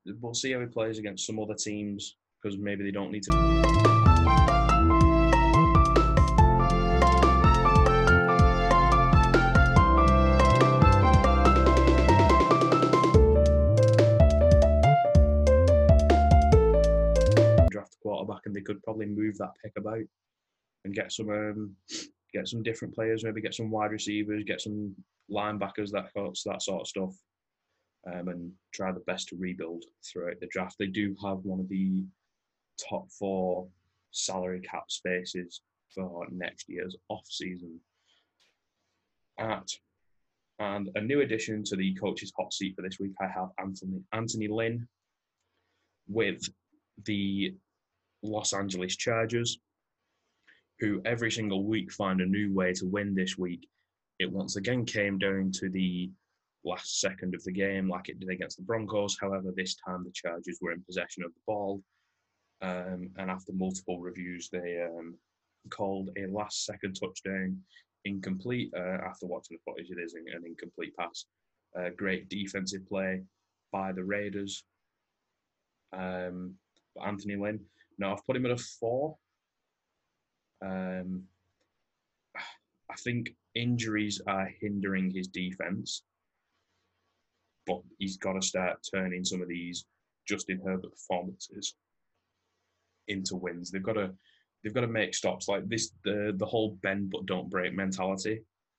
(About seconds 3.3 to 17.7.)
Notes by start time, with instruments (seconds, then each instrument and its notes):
Already playing: 808-style bass A1, violin section E5, grand piano D6
3.31 harp C3 E3 A3 E4 A4, closed hi-hat
3.64 grand piano C6, cross-stick, closed hi-hat
3.69 closed hi-hat
3.74 808-style bass A2, closed hi-hat
3.79 closed hi-hat
3.85 grand piano D6, finger snap, snare, closed hi-hat
4.05 808-style bass E2, harp C3 E3 A3 E4 A4, violin section A5, grand piano E6, kick
4.16 closed hi-hat
4.27 808-style bass A#1, violin section G5, grand piano C6
4.37 808-style bass A1, kick, closed hi-hat
4.48 violin section F5, grand piano D6, cross-stick, closed hi-hat
4.68 harp C3 E3 A3 E4 A4, grand piano E6, closed hi-hat
4.80 808-style bass E2
4.90 808-style bass A1, violin section E5, grand piano C6
5.01 808-style bass A1, kick, closed hi-hat
5.32 harp C3 E3 A3, grand piano A#5, cross-stick, closed hi-hat
5.54 808-style bass E3, grand piano C6, closed hi-hat
5.64 808-style bass A1
5.73 808-style bass A1, harp C3 E3 A3 E4 A4, grand piano D6, kick
5.85 closed hi-hat
5.96 grand piano E6, finger snap, snare
6.17 808-style bass A1, grand piano C6, kick, cross-stick, open hi-hat
6.28 closed hi-hat
6.37 808-style bass F1, harp C3 F3 A3 F4 A4, woodwind section F3 C4 A4, grand piano A5, kick, closed hi-hat
6.59 violin section F5, grand piano D6
6.68 harp C3 F3 A3 F4 G4, closed hi-hat
6.91 808-style bass C2
7.02 grand piano C6, cross-stick, closed hi-hat
7.07 closed hi-hat
7.12 closed hi-hat
7.17 closed hi-hat
7.23 grand piano D6, finger snap, snare, closed hi-hat
7.42 808-style bass F1, harp C3 F3 A3 F4 A4, violin section A#5, grand piano E6, kick
7.54 closed hi-hat
7.65 808-style bass G1, violin section A5, grand piano D6
7.75 808-style bass F1, kick, closed hi-hat
7.86 violin section G5, grand piano E6, cross-stick, closed hi-hat
8.06 808-style bass F2, harp C3 F3 A3 F4 A4, grand piano F6, closed hi-hat
8.28 violin section F5, grand piano D6
8.39 808-style bass F1, kick, closed hi-hat
8.69 harp C3 F3 A3 F4 A4, grand piano C6, cross-stick, closed hi-hat
8.81 808-style bass A1
8.92 grand piano D6, closed hi-hat
8.97 808-style bass F1
9.11 808-style bass F1, harp C3 F3 A3 F4 A4, violin section A5, grand piano E6, kick
9.24 closed hi-hat
9.34 violin section G5, grand piano F6, finger snap, snare
9.55 808-style bass F1, violin section F5, grand piano F6, kick, cross-stick, closed hi-hat
9.66 closed hi-hat
9.75 808-style bass C2, harp C3 E3 G3 D4 G4, woodwind section E3 D4 C5, grand piano C6, kick, closed hi-hat
9.97 violin section E5, grand piano D6
10.06 harp C3 E3 G3 D4 G4, closed hi-hat
10.40 grand piano C6, cross-stick, closed hi-hat
10.45 closed hi-hat
10.50 808-style bass C3, closed hi-hat
10.56 closed hi-hat
10.61 grand piano D6, finger snap, snare, closed hi-hat
10.80 808-style bass G2, harp C3 E3 G3 D4 G4, violin section A5, grand piano E6, kick
10.92 closed hi-hat
11.03 808-style bass D2, violin section G5, grand piano C6
11.13 808-style bass C2, kick, closed hi-hat
11.24 violin section F5, grand piano D6, cross-stick, closed hi-hat
11.44 harp C3 E3 G3 D4 G4, grand piano E6, snare, closed hi-hat
11.56 snare
11.66 violin section E5, grand piano C6, snare
11.77 snare, closed hi-hat
11.87 snare
11.98 snare
12.08 808-style bass G2, harp C3 E3 G3 D4 G4, grand piano A#5, snare, closed hi-hat
12.19 snare
12.25 808-style bass C2
12.30 grand piano C6, snare, closed hi-hat
12.40 snare
12.50 harp C3 E3 G3 D4 G4, grand piano D6, snare
12.61 snare, closed hi-hat
12.72 grand piano E6, snare
12.83 snare
12.93 grand piano C6, snare, open hi-hat
13.04 snare, closed hi-hat
13.14 808-style bass D2, grand piano A4, kick, closed hi-hat
13.35 grand piano D5
13.46 closed hi-hat
13.67 808-style bass A2
13.78 grand piano C5, closed hi-hat
13.83 closed hi-hat
13.88 closed hi-hat
13.93 closed hi-hat
13.99 grand piano D5, finger snap, snare, closed hi-hat
14.20 808-style bass D2, grand piano E5, kick
14.30 closed hi-hat
14.41 808-style bass E2, grand piano D5
14.51 808-style bass D2, kick, closed hi-hat
14.62 grand piano E5, closed hi-hat
14.83 808-style bass D3, grand piano F5, closed hi-hat
15.04 grand piano D5
15.15 808-style bass D2, kick, closed hi-hat
15.47 grand piano C5, closed hi-hat
15.57 808-style bass F2
15.68 grand piano D5, closed hi-hat
15.73 808-style bass D2
15.89 808-style bass D2, grand piano E5, kick
15.99 closed hi-hat
16.10 grand piano F5, finger snap, snare
16.31 808-style bass D2, grand piano F5, kick, closed hi-hat
16.42 closed hi-hat
16.52 808-style bass A1, grand piano A4, kick, closed hi-hat
16.74 grand piano D5
16.84 closed hi-hat
17.16 grand piano C5, closed hi-hat
17.21 closed hi-hat
17.26 808-style bass A2, closed hi-hat
17.31 closed hi-hat
17.37 grand piano D5, finger snap, snare, closed hi-hat
17.58 808-style bass E2, grand piano E5, kick